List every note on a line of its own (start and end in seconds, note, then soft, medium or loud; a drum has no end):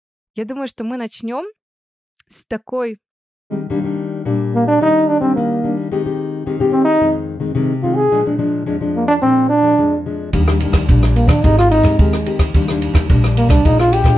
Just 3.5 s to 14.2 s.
3.50 3.67 D#3 medium
3.50 3.60 D#4 medium
3.70 4.23 D#3 medium
3.70 3.78 G3 medium
3.70 3.79 A#3 medium
3.70 3.79 D4 medium
3.84 4.21 G3 medium
3.84 4.21 A#3 medium
3.84 4.21 D4 medium
4.25 4.78 A#2 medium
4.25 4.77 G3 medium
4.25 4.77 A#3 medium
4.25 4.77 D4 medium
4.55 4.67 A#3 medium
4.68 4.80 D4 loud
4.81 5.33 D#3 medium
4.81 5.18 G3 medium
4.81 5.18 A#3 medium
4.81 5.18 D4 medium
4.81 5.09 D#4 loud
5.07 5.20 D4 loud
5.20 5.59 G3 medium
5.20 5.59 A#3 medium
5.20 5.34 C4 medium
5.20 5.59 D4 medium
5.36 5.89 D#3 medium
5.36 5.74 A#3 medium
5.64 5.89 G3 medium
5.64 5.89 A#3 medium
5.64 5.89 D4 medium
5.92 6.44 D#3 medium
5.92 6.01 G#3 medium
5.92 6.01 C4 medium
5.92 6.01 G4 medium
6.05 6.42 G#3 medium
6.05 6.42 C4 soft
6.05 6.43 G4 medium
6.46 6.99 D#3 medium
6.46 6.55 G#3 medium
6.46 6.55 C4 medium
6.46 6.55 G4 medium
6.60 6.97 G#3 medium
6.60 6.97 C4 medium
6.60 6.98 G4 medium
6.72 6.84 C4 medium
6.85 7.12 D#4 loud
7.01 7.54 F2 medium
7.01 7.38 D#3 medium
7.01 7.38 G#3 medium
7.01 7.39 C4 medium
7.40 7.51 D#3 medium
7.40 7.51 G#3 medium
7.40 7.51 C4 medium
7.55 8.08 C3 medium
7.55 7.72 D#3 medium
7.55 7.72 G#3 medium
7.55 7.73 C4 medium
7.83 8.02 D#3 soft
7.83 8.02 G#3 soft
7.83 8.02 C4 medium
7.83 7.96 F4 medium
7.94 8.24 G#4 medium
8.12 8.64 A#2 medium
8.12 8.20 F3 medium
8.12 8.21 G#3 medium
8.12 8.20 D4 medium
8.26 8.35 F3 medium
8.26 8.36 G#3 medium
8.26 8.36 D4 medium
8.38 8.62 F3 medium
8.38 8.63 G#3 medium
8.38 8.63 D4 medium
8.66 9.19 F2 medium
8.66 8.75 F3 medium
8.66 8.75 G#3 medium
8.66 8.76 D4 medium
8.81 9.18 F3 medium
8.81 9.18 G#3 medium
8.81 9.19 D4 medium
8.96 9.07 A#3 medium
9.08 9.14 D4 loud
9.22 9.75 A#2 medium
9.22 9.49 F3 medium
9.22 9.49 G#3 soft
9.22 9.48 C4 loud
9.22 9.49 D4 medium
9.49 10.01 D4 loud
9.63 9.73 F3 medium
9.63 9.73 G#3 medium
9.63 9.73 D4 medium
9.78 10.30 F2 medium
9.78 9.94 F3 medium
9.78 9.95 G#3 medium
9.78 9.95 D4 medium
10.06 10.31 F3 medium
10.06 10.31 G#3 soft
10.06 10.32 D4 medium
10.33 10.69 D#2 medium
10.33 10.86 D#3 medium
10.33 10.41 G3 medium
10.33 10.42 A#3 medium
10.33 10.42 D4 medium
10.33 kick medium
10.33 ride soft
10.48 10.57 G3 medium
10.48 10.57 A#3 medium
10.48 10.57 D4 medium
10.48 cross-stick medium
10.60 10.84 G3 medium
10.60 10.84 A#3 medium
10.60 10.85 D4 medium
10.60 ride soft
10.72 10.85 D#2 medium
10.72 kick medium
10.72 cross-stick medium
10.72 ride medium
10.89 11.24 A#1 medium
10.89 11.41 A#2 medium
10.89 11.24 G3 medium
10.89 11.25 A#3 medium
10.89 11.25 D4 medium
10.89 kick medium
10.89 ride soft
11.03 cross-stick medium
11.16 11.30 A#3 medium
11.16 ride soft
11.28 11.40 D#3 medium
11.28 11.45 D4 medium
11.28 kick medium
11.28 cross-stick medium
11.28 ride soft
11.43 11.79 G#1 medium
11.43 11.97 G#3 medium
11.43 11.82 C4 medium
11.43 11.57 D#4 loud
11.43 11.82 G4 medium
11.43 11.82 A#4 medium
11.43 kick medium
11.43 ride soft
11.58 11.70 F4 loud
11.58 cross-stick medium
11.71 11.97 D#4 loud
11.71 ride soft
11.83 11.96 G#2 loud
11.83 11.94 C4 medium
11.83 11.95 G4 medium
11.83 11.95 A#4 medium
11.83 kick medium
11.83 cross-stick medium
11.83 ride soft
11.99 12.46 D#2 medium
11.99 12.52 D#3 soft
11.99 12.38 G#3 medium
11.99 12.16 C4 medium
11.99 12.16 G4 medium
11.99 12.16 A#4 medium
11.99 kick medium
11.99 ride soft
12.13 cross-stick medium
12.26 12.44 C4 medium
12.26 12.45 G4 medium
12.26 12.45 A#4 medium
12.26 ride soft
12.39 kick medium
12.39 cross-stick medium
12.39 ride soft
12.54 12.89 D#2 loud
12.54 13.07 D#3 medium
12.54 12.64 G3 medium
12.54 12.65 A#3 medium
12.54 12.65 D4 medium
12.54 kick medium
12.54 ride medium
12.68 13.06 G3 medium
12.68 13.06 A#3 medium
12.68 13.07 D4 medium
12.68 cross-stick medium
12.82 ride soft
12.94 13.06 D#2 medium
12.94 kick medium
12.94 cross-stick medium
12.94 ride medium
13.10 13.45 A#1 loud
13.10 13.62 A#2 medium
13.10 13.60 G3 medium
13.10 13.61 A#3 medium
13.10 13.61 D4 medium
13.10 kick medium
13.10 ride soft
13.24 cross-stick medium
13.37 13.49 A#3 medium
13.37 ride medium
13.49 13.61 C2 medium
13.49 13.67 D4 loud
13.49 kick medium
13.49 cross-stick medium
13.49 ride medium
13.65 14.00 A#1 medium
13.65 14.18 A#2 medium
13.65 14.02 G#3 medium
13.65 14.02 D4 medium
13.65 13.79 D#4 loud
13.65 14.03 F4 medium
13.65 kick medium
13.65 ride medium
13.80 13.94 F4 medium
13.80 cross-stick medium
13.93 14.18 G4 loud
13.93 ride soft
14.04 14.17 A#2 medium
14.04 14.18 G#3 medium
14.04 14.18 D4 medium
14.04 14.18 F4 medium
14.04 kick medium
14.04 cross-stick medium
14.04 ride soft